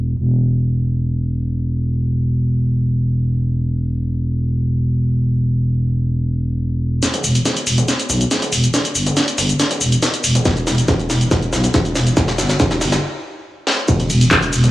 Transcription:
Already playing: E1
0.17 E1
7.03 snare, closed hi-hat, shaker
7.14 closed hi-hat, mid tom, shaker
7.24 E1, open hi-hat, shaker
7.35 closed hi-hat, shaker
7.45 snare, closed hi-hat, mid tom, shaker
7.57 closed hi-hat, shaker
7.67 E1, open hi-hat, shaker
7.78 closed hi-hat, mid tom, shaker
7.88 snare, closed hi-hat, shaker
8.00 closed hi-hat, shaker
8.10 B1, open hi-hat, mid tom, shaker
8.21 closed hi-hat, shaker
8.31 snare, closed hi-hat, shaker
8.42 closed hi-hat, mid tom, shaker
8.52 E1, open hi-hat, shaker
8.64 closed hi-hat, shaker
8.74 snare, closed hi-hat, mid tom, shaker
8.85 closed hi-hat, shaker
8.95 G1, open hi-hat, shaker
9.07 closed hi-hat, mid tom, shaker
9.17 snare, closed hi-hat, shaker
9.28 closed hi-hat, shaker
9.38 G1, open hi-hat, mid tom, shaker
9.49 closed hi-hat, shaker
9.60 snare, closed hi-hat, shaker
9.71 closed hi-hat, mid tom, shaker
9.81 E1, open hi-hat, shaker
9.92 closed hi-hat, shaker
10.03 snare, closed hi-hat, mid tom, shaker
10.14 closed hi-hat, shaker
10.24 E1, open hi-hat, shaker
10.35 closed hi-hat, mid tom, shaker
10.45 kick, snare, closed hi-hat, shaker
10.57 closed hi-hat, shaker
10.67 E1, snare, open hi-hat, mid tom, shaker
10.78 closed hi-hat, shaker
10.88 kick, snare, closed hi-hat, shaker
11.00 closed hi-hat, mid tom, shaker
11.10 E1, snare, open hi-hat, shaker
11.21 closed hi-hat, shaker
11.31 kick, snare, closed hi-hat, mid tom, shaker
11.42 closed hi-hat, shaker
11.53 B1, snare, open hi-hat, shaker
11.64 closed hi-hat, mid tom, shaker
11.74 kick, snare, closed hi-hat, shaker
11.85 closed hi-hat, shaker
11.95 E1, snare, open hi-hat, mid tom, shaker
12.07 closed hi-hat, shaker
12.17 kick, snare, closed hi-hat, shaker
12.28 snare, closed hi-hat, mid tom, shaker
12.38 G1, snare, open hi-hat, shaker
12.49 snare, closed hi-hat, shaker
12.60 kick, snare, closed hi-hat, mid tom, shaker
12.71 snare, closed hi-hat, shaker
12.81 G1, snare, open hi-hat, shaker
12.92 snare, closed hi-hat, mid tom, shaker
13.67 snare
13.88 kick, closed hi-hat, ride, shaker
14.00 closed hi-hat, mid tom, shaker
14.10 E1, open hi-hat, ride, shaker
14.21 closed hi-hat, shaker
14.31 kick, clap, closed hi-hat, mid tom, ride, shaker
14.42 closed hi-hat, shaker
14.53 E1, open hi-hat, ride, shaker
14.64 closed hi-hat, mid tom, shaker

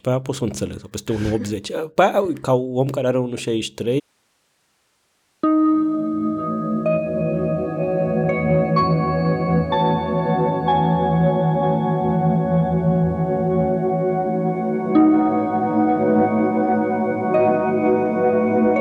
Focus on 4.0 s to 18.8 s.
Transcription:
5.43 A3 D#4
5.53 E3
5.74 C#5
5.80 F#4
6.59 F#5
6.86 D#5
8.29 C#5
8.76 C#6
9.72 A5
10.68 G#5
13.59 D#4
14.10 B4
14.95 D#4
17.34 D#5
18.76 C#5

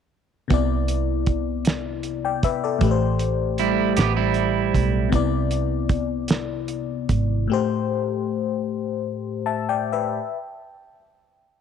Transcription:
0.48 C2 C3 B3 E4, kick, closed hi-hat
0.54 D5
0.88 closed hi-hat
1.27 kick, closed hi-hat
1.65 snare, closed hi-hat
2.03 closed hi-hat
2.25 D5 G5
2.43 B4 E5, kick, closed hi-hat
2.64 A4 D5
2.79 A1 A2 A3, kick, closed hi-hat
2.83 G4 B4
2.91 C5
3.19 closed hi-hat
3.58 G3 E4, closed hi-hat
3.97 A1 B3 G4, snare, closed hi-hat
4.16 G3 E4
4.34 closed hi-hat
4.74 B1, kick, closed hi-hat
5.09 C3 B3, kick, closed hi-hat
5.13 C2 E4 D5
5.51 closed hi-hat
5.89 kick, closed hi-hat
6.28 snare, closed hi-hat
6.68 closed hi-hat
7.09 G#1, kick, closed hi-hat
7.47 A2 A3
7.51 G4 C5
9.46 E5 A5
9.69 D5 G5
9.92 B4 E5

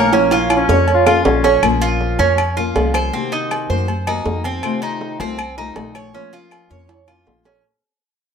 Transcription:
Already playing: A#1 D#3 A3 A#3 C4 F4 C#5
0.13 F3 A#3 C#4 F4, high timbale
0.31 C#4 F4, high timbale, low agogo
0.50 high timbale, low agogo, claves
0.57 C#4
0.69 F2 A#3 C#4 F4 C#5, low timbale
0.88 muted steel-string acoustic guitar stroke, low agogo
0.94 F4
1.06 A#3 C#4 F4, low timbale, low agogo, claves
1.25 A#1 F3 A#3 C#4 F4, low timbale
1.44 C#4, low timbale, low agogo
1.63 A#1 F3 A#3 C#4 F4, low agogo, claves
1.82 F4, low agogo
2.01 low timbale
2.19 F2 A#3 C#4 F4, low agogo
2.38 muted steel-string acoustic guitar stroke, low agogo, claves
2.57 A#3 C#4 F4
2.76 C2 F3 A#3 C#4 F4, low timbale, low agogo
2.94 C5, low agogo, claves
3.13 C3 D#3 A#3 C4 F#4
3.32 D#4, low agogo
3.51 low timbale, low agogo, claves
3.70 F#2 D#3 A#3 C4 F#4 C5
3.88 muted steel-string acoustic guitar stroke, low agogo
4.07 D#3 A#3 C4 D#4 F#4, low agogo, claves
4.26 F2 D#3 A#3 C4 F#4, low timbale
4.44 C4, low agogo
4.63 C3 D#3 A3 C4 F4, low agogo, claves
4.82 D#4, low agogo
5.01 low timbale
5.20 C2 D#3 A3 C4 F4, low agogo
5.39 muted steel-string acoustic guitar stroke, low agogo, claves
5.57 D#3 A3 C4 D#4 F4
5.76 A#1 D#3 A3 C4 F4, low timbale, low agogo
5.95 C#5, low agogo, claves
6.13 F3 A#3 C#4 F4
6.33 F4, low agogo
6.51 low timbale, low agogo, claves
6.70 F2 A#3 C#4 F4 C#5
6.89 muted steel-string acoustic guitar stroke, high timbale, low agogo
7.07 A#3 C#4 F4, high timbale, low agogo, claves
7.26 A#1 F3 A#3 C#4 F4, low timbale
7.45 C#4, low timbale, low agogo

